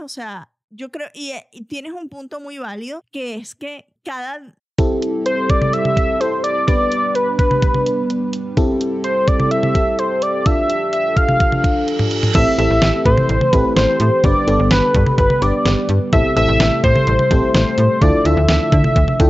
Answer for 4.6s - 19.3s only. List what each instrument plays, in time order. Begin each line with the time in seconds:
4.79 fm electric piano C4 E4 G4 A4, kick, closed hi-hat
5.03 closed hi-hat
5.26 analog synth lead C5, closed hi-hat
5.50 analog synth lead D5, kick, closed hi-hat
5.62 mid tom
5.73 analog synth lead E5, closed hi-hat
5.85 mid tom
5.97 kick, closed hi-hat
6.20 fm electric piano C4 E4 G4 A4, analog synth lead C5, closed hi-hat
6.44 analog synth lead D5, closed hi-hat
6.67 analog synth pad G3 B3 D4 B4, fm electric piano B3 D4 G4 B4, analog synth lead D5, kick, closed hi-hat
6.92 closed hi-hat
7.15 analog synth lead B4, closed hi-hat
7.38 analog synth lead B4, kick, closed hi-hat
7.51 mid tom
7.62 kick, closed hi-hat
7.74 mid tom
7.86 closed hi-hat
8.10 closed hi-hat
8.33 closed hi-hat
8.57 fm electric piano C4 E4 G4 A4, analog synth pad C4 G4 A4, kick, closed hi-hat
8.81 closed hi-hat
9.04 analog synth lead C5, closed hi-hat
9.28 analog synth lead D5, kick, closed hi-hat
9.40 mid tom
9.51 analog synth lead E5, closed hi-hat
9.63 mid tom
9.75 fm electric piano C4 E4 G4 A4, kick, closed hi-hat
9.99 analog synth lead C5, closed hi-hat
10.22 analog synth lead D5, closed hi-hat
10.46 analog synth pad F3 D4, fm electric piano D4 F4 A4, analog synth lead E5, kick, closed hi-hat
10.70 closed hi-hat
10.93 analog synth lead E5, closed hi-hat
11.17 analog synth lead F5, kick, closed hi-hat
11.29 mid tom
11.40 kick, closed hi-hat, reverse cymbal
11.52 mid tom
11.64 kick, closed hi-hat
11.88 closed hi-hat
11.99 mid tom
12.11 closed hi-hat
12.23 mid tom
12.35 fm bass A1, analog synth pad E3 A3 C4, fm electric piano C4 E4 G4 A4, analog synth lead E5, kick, closed hi-hat, crash
12.58 fm bass A1, fm electric piano C4 E4 G4 A4, analog synth lead E5, closed hi-hat
12.70 fm bass A1
12.82 fm bass A1, snare, closed hi-hat
13.06 fm bass A2, analog synth lead C5, kick, closed hi-hat
13.18 mid tom
13.29 fm bass A1, closed hi-hat
13.41 mid tom
13.53 fm bass A1, fm electric piano C4 E4 G4 A4, analog synth lead B4, kick, closed hi-hat
13.76 fm bass A1, analog synth lead C5, snare, closed hi-hat
14.00 fm bass A2, closed hi-hat
14.24 fm bass G1, analog synth pad D3 G3 B3, fm electric piano B3 D4 G4 B4, analog synth lead D5, kick, closed hi-hat
14.47 fm bass G1, fm electric piano B3 D4 G4 A4, closed hi-hat
14.59 fm bass G1
14.71 fm bass G1, analog synth lead B4, snare, closed hi-hat
14.95 fm bass G2, kick, closed hi-hat
15.07 mid tom
15.18 fm bass G1, analog synth lead B4, kick, closed hi-hat
15.30 mid tom
15.42 fm bass G1, fm electric piano B3 D4 G4 B4, analog synth lead D5, closed hi-hat
15.65 fm bass G1, snare, closed hi-hat
15.89 fm bass G2, closed hi-hat
16.13 fm bass A1, analog synth pad C3 A3 E5, fm electric piano C4 E4 G4 A4, analog synth lead E5, kick, closed hi-hat
16.36 fm bass A1, fm electric piano C4 E4 G4 A4, analog synth lead E5, closed hi-hat
16.48 fm bass A1
16.60 fm bass A1, snare, closed hi-hat
16.84 fm bass A2, analog synth lead C5, kick, closed hi-hat
16.95 mid tom
17.07 fm bass A1, closed hi-hat
17.19 mid tom
17.31 fm bass A1, fm electric piano C4 E4 G4 A4, kick, closed hi-hat
17.54 fm bass A1, analog synth lead C5, snare, closed hi-hat
17.78 fm bass A2, closed hi-hat
18.02 fm bass D2, analog synth pad D3 F3, fm electric piano D4 E4 F4 A4, analog synth lead D5, kick, closed hi-hat
18.25 fm bass D2, fm electric piano D4 E4 F4 A4, analog synth lead E5, closed hi-hat
18.37 fm bass D2
18.49 fm bass D2, analog synth lead E5, snare, closed hi-hat
18.72 fm bass D3, kick, closed hi-hat
18.84 mid tom
18.96 fm bass D2, kick, closed hi-hat
19.08 mid tom
19.20 fm bass D2, fm electric piano D4 E4 F4 A4 G5, kick, closed hi-hat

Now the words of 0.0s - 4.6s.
O sea, yo creo, y, y, tienes un punto muy válido, que es que cada,